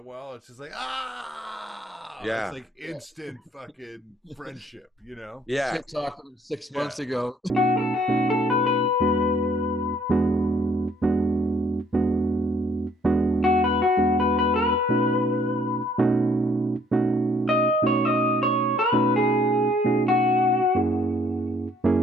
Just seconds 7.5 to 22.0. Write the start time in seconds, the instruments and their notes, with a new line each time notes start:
Already playing: reed electric piano B2 A3 C#4 D#4 F#4
7.56 clean electric guitar F#4
7.77 clean electric guitar A4
7.94 clean electric guitar F#4
8.08 reed electric piano B2 A3 C#4 D#4 F#4
8.30 clean electric guitar A4
8.50 clean electric guitar B4
8.67 clean electric guitar B4
9.00 reed electric piano E2 G#3 B3 D4 F#4
10.10 reed electric piano E2 G#3 B3 D4 F#4
11.02 reed electric piano E2 G#3 B3 D4 F#4
11.93 reed electric piano E2 G#3 B3 D4 F#4
13.04 reed electric piano E2 G#3 B3 D4 F#4
13.44 clean electric guitar F#4
13.64 clean electric guitar B4
13.82 clean electric guitar F#4
13.97 reed electric piano E2 G#3 B3 D4 F#4
14.20 clean electric guitar B4
14.39 clean electric guitar B4
14.56 clean electric guitar B4
14.89 reed electric piano B2 A3 C#4 D#4 F#4
15.98 reed electric piano B2 A3 C#4 D#4 F#4
16.91 reed electric piano B2 A3 C#4 D#4 F#4
17.49 clean electric guitar D#5
17.82 reed electric piano B2 A3 C#4 D#4 F#4
17.87 clean electric guitar C#5
18.05 clean electric guitar D#5
18.43 clean electric guitar C#5
18.79 clean electric guitar B4
18.92 reed electric piano B2 A3 C#4 D#4 F#4
19.16 clean electric guitar G#4
19.84 reed electric piano B2 A3 C#4 D#4 F#4
20.08 clean electric guitar F#4
20.75 reed electric piano F#2 A#3 C#4 E4 G#4
21.84 reed electric piano F#2 A#3 C#4 E4 G#4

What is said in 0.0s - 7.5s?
well. It's just like ah, Yeah. it's like instant fucking friendship, you know? Yeah. Yeah, talking six Yeah. months ago.